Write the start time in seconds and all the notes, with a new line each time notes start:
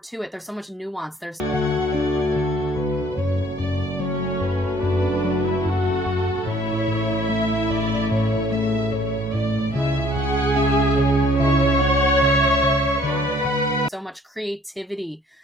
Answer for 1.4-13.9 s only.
Already playing: D2 D3 A3 F#4 D5 F#5 C#6 E6 G#6
1.51 D3 F#5
1.94 D4 D5
2.33 D3 A4
2.75 D3 B4
3.17 F#1 F#2 A3 F#4 C#5
3.58 F#2 D5
4.00 F#3 C#4 C#5
4.41 F#2 B4
4.83 F#2 D4 D5
5.24 F#3
5.44 E4 E5
5.65 F#2 F#4 A4 F#5
6.06 F#2
6.47 A1 A2 C#3 A3 E4 C#5 E5
6.88 A2
7.28 A3 E5
7.70 A2 D5
8.12 A2 C#5
8.52 A3 E5
8.92 A2 C#5
9.33 A2 D5
9.74 C#2 C#3 G#3 E4 G#4 E5 G#5
10.15 C#3 F#5
10.56 C#4 E5
10.98 C#3 C#5
11.40 C#3 G#3 E4 C#5 E5 C#6
11.81 C#4 F#5
12.22 C#3 E5
12.63 C#3
13.03 D2 D3 F#3 D4 B4 D5 B5
13.43 D3 F#5
13.85 E5